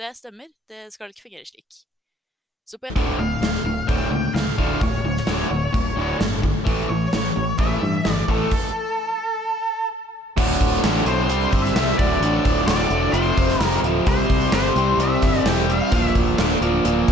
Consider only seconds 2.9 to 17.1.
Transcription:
2.96 fingered electric bass D1, distorted electric guitar D2 A2 D3, kick, closed hi-hat
3.18 fingered electric bass D1, distorted electric guitar D2 A2, lead electric guitar F5
3.41 fingered electric bass D1, distorted electric guitar D2 A2, snare, closed hi-hat
3.55 snare
3.64 fingered electric bass D1, distorted electric guitar D2 A2
3.87 fingered electric bass D1, distorted electric guitar D2 A2 D3, lead electric guitar G5, kick, closed hi-hat
4.11 fingered electric bass C#2, distorted electric guitar D2 A2
4.34 fingered electric bass C#2, distorted electric guitar D2 A2, lead electric guitar F5, snare, closed hi-hat
4.58 fingered electric bass D1, distorted electric guitar D2 A2 D3, kick
4.81 fingered electric bass D1, distorted electric guitar D2 A2, lead electric guitar C#5, kick, closed hi-hat
5.04 fingered electric bass D1, distorted electric guitar D2 A2
5.17 snare
5.27 fingered electric bass D1, distorted electric guitar D2 A2 D3, snare, closed hi-hat
5.50 fingered electric bass D1, distorted electric guitar D2 A2
5.72 fingered electric bass D1, distorted electric guitar D2 A2, kick, closed hi-hat
5.96 fingered electric bass D1, distorted electric guitar D2 A2 D3
6.19 fingered electric bass G1, distorted electric guitar D2 A2, snare, closed hi-hat
6.42 distorted electric guitar D2 A2, kick
6.64 fingered electric bass A1, distorted electric guitar A2 E3 A3, kick, closed hi-hat
6.89 fingered electric bass A1, distorted electric guitar A2 E3, lead electric guitar C#5
7.13 fingered electric bass A1, distorted electric guitar A2 E3, snare, closed hi-hat
7.24 snare
7.36 fingered electric bass A1, distorted electric guitar A2 E3
7.58 fingered electric bass A1, distorted electric guitar A2 E3 A3, lead electric guitar E5, kick, closed hi-hat
7.81 fingered electric bass G2, distorted electric guitar A2 E3
8.05 fingered electric bass G1, distorted electric guitar A2 E3, snare, closed hi-hat
8.12 lead electric guitar D5
8.28 fingered electric bass A1, distorted electric guitar A2 E3 A3, lead electric guitar A4, kick
8.51 kick, crash
10.36 fingered electric bass D1, distorted electric guitar D2 A2 D3, string machine D4 F4 A4, kick, crash
10.61 fingered electric bass D1, kick, closed hi-hat
10.73 closed hi-hat
10.83 fingered electric bass A1, distorted electric guitar D2 A2 D3, snare, closed hi-hat
11.05 fingered electric bass B1, distorted electric guitar D2 A2 D3, lead electric guitar C5, closed hi-hat
11.28 fingered electric bass C2, distorted electric guitar C3 G3 C4, string machine C4 E4 G4, closed hi-hat
11.52 fingered electric bass G1, kick, closed hi-hat
11.62 lead electric guitar E5, snare, closed hi-hat
11.74 fingered electric bass C2, distorted electric guitar C3 G3 C4, snare, closed hi-hat
11.98 fingered electric bass D1, distorted electric guitar D2 A2 D3, string machine D4 F4 A4, lead electric guitar D5, kick, closed hi-hat
12.21 fingered electric bass A1, distorted electric guitar D2 A2 D3, closed hi-hat
12.45 fingered electric bass D1, kick, closed hi-hat
12.67 fingered electric bass D1, distorted electric guitar D2 A2 D3, lead electric guitar D5, snare, closed hi-hat
12.80 closed hi-hat
12.90 fingered electric bass E1, distorted electric guitar D2 A2 D3, closed hi-hat
13.12 fingered electric bass F1, distorted electric guitar F2 C3 F3, string machine F4 G4 A4, lead electric guitar C5, closed hi-hat
13.37 fingered electric bass F1, kick, closed hi-hat
13.50 snare, closed hi-hat
13.60 fingered electric bass F1, distorted electric guitar F2 C3 F3, lead electric guitar A#4, snare, closed hi-hat
13.72 closed hi-hat
13.82 fingered electric bass D1, distorted electric guitar F2 C3 F3, closed hi-hat
14.06 fingered electric bass C2, distorted electric guitar C3 G3 C4, string machine E4 G4 C5, lead electric guitar C5, kick, closed hi-hat
14.30 fingered electric bass C2, kick, closed hi-hat
14.41 closed hi-hat
14.52 fingered electric bass G1, distorted electric guitar C3 G3 C4, lead electric guitar C5, snare, closed hi-hat
14.76 fingered electric bass C2, distorted electric guitar C3 G3 C4, closed hi-hat
14.98 fingered electric bass C2, distorted electric guitar C3 G3 C4, closed hi-hat
15.02 lead electric guitar E5
15.22 fingered electric bass G1, kick, snare, closed hi-hat
15.35 closed hi-hat
15.45 fingered electric bass E1, distorted electric guitar C3 G3 C4, lead electric guitar G5, snare, closed hi-hat
15.69 distorted electric guitar C3 G3 C4, lead electric guitar F5, closed hi-hat
15.92 fingered electric bass D1, distorted electric guitar A#2 F3 A#3, string machine D4 A#4 C5, kick, closed hi-hat
16.15 fingered electric bass D1, kick, closed hi-hat
16.38 fingered electric bass D1, distorted electric guitar A#2 F3 A#3, snare, closed hi-hat
16.50 closed hi-hat
16.61 fingered electric bass D1, distorted electric guitar A#2 F3 A#3, closed hi-hat
16.84 fingered electric bass D1, distorted electric guitar A#2 F3 A#3, closed hi-hat
17.08 fingered electric bass D1, kick, closed hi-hat

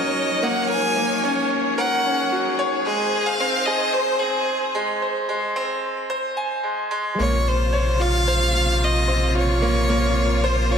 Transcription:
Already playing: string section F#3 D#4 A#4 C#5, grand piano A#3 C#4 F#4 A#4, violin D#5
0.43 grand piano A#3, violin F#5
0.69 string section G#4, grand piano A#4, violin G#5
0.96 grand piano A#3
1.24 grand piano C#4
1.78 grand piano A#4, violin F#5
2.05 grand piano C#4
2.32 grand piano F#4
2.59 grand piano C#5
2.86 string section D#3 C4 C5, grand piano G#3, violin G#4
3.26 violin F5
3.40 grand piano C4
3.66 grand piano G#4, violin D#5
3.93 violin C5, grand piano C5
4.19 grand piano C4, violin G#4
4.75 grand piano G#3
5.02 grand piano C5
5.29 grand piano G#3
5.56 grand piano C4
6.10 grand piano C5
6.37 grand piano G#5
6.63 grand piano G#3
6.91 grand piano G#3
7.18 sub bass A#1, string section C3 C#3 A#3 F4, grand piano A#3, violin C#5
7.48 violin C5
7.73 grand piano C#5
8.00 grand piano F4, violin F5
8.28 grand piano C5
8.54 grand piano F4
8.84 violin D#5
9.08 grand piano C4
9.35 grand piano F4, violin C#5
9.62 grand piano A#3
9.89 grand piano A#3
10.44 grand piano C5, violin C5
10.71 grand piano F4, violin C#5

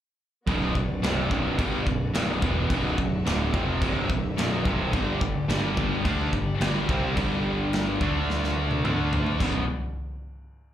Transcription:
0.47 picked electric bass B0, distorted electric guitar B1 F#2 B2, string section D3 B3 F#4 D5, kick, crash
0.75 picked electric bass B0, distorted electric guitar B1 F#2, kick
1.03 picked electric bass C1, distorted electric guitar C2 G2 C3, snare, crash
1.31 picked electric bass B0, distorted electric guitar B1 F#2 B2, kick
1.59 picked electric bass G1, distorted electric guitar G2 D3 G3, kick, crash
1.87 picked electric bass B0, distorted electric guitar B1 F#2, kick
2.14 picked electric bass B0, distorted electric guitar B1 F#2 B2, snare, crash
2.42 picked electric bass E1, distorted electric guitar E2 B2 E3, kick
2.70 picked electric bass B0, distorted electric guitar B1 F#2 B2, string section E5, kick, crash
2.98 picked electric bass B0, distorted electric guitar B1 F#2, kick
3.26 picked electric bass D1, distorted electric guitar D2 A2 D3, snare, crash
3.54 picked electric bass F1, distorted electric guitar F2 C3 F3, kick
3.82 picked electric bass C1, distorted electric guitar C2 G2 C3, kick, crash
4.10 picked electric bass B0, distorted electric guitar B1 F#2, kick
4.37 picked electric bass B0, distorted electric guitar B1 F#2 B2, snare, crash
4.65 picked electric bass C1, distorted electric guitar C2 G2 C3, kick
4.93 picked electric bass G1, distorted electric guitar G2 D3 G3, string section G3 G4 D5, kick, crash
5.21 picked electric bass G1, distorted electric guitar G2 D3, kick
5.48 picked electric bass G1, distorted electric guitar G2 D3 G3, snare, crash
5.77 picked electric bass G1, distorted electric guitar G2 D3 G3, kick
6.05 picked electric bass D2, distorted electric guitar D3 A3 D4, kick, crash
6.33 picked electric bass G1, distorted electric guitar G2 D3, kick
6.61 picked electric bass G1, distorted electric guitar G2 D3 G3, snare, crash
6.88 picked electric bass C2, distorted electric guitar C3 G3 C4, kick
7.16 picked electric bass G1, distorted electric guitar G2 D3 G3, kick, crash
7.73 snare, crash
8.00 picked electric bass D2, distorted electric guitar D3 A3 D4, string section A3 A4 D5, kick
8.30 snare
8.44 snare
8.71 high tom
8.85 picked electric bass D2, distorted electric guitar D3 A3 D4, mid tom
9.13 floor tom
9.26 floor tom
9.40 picked electric bass B0, distorted electric guitar B1 F#2 B2, string section D3 B3 F#4 D5, kick, china

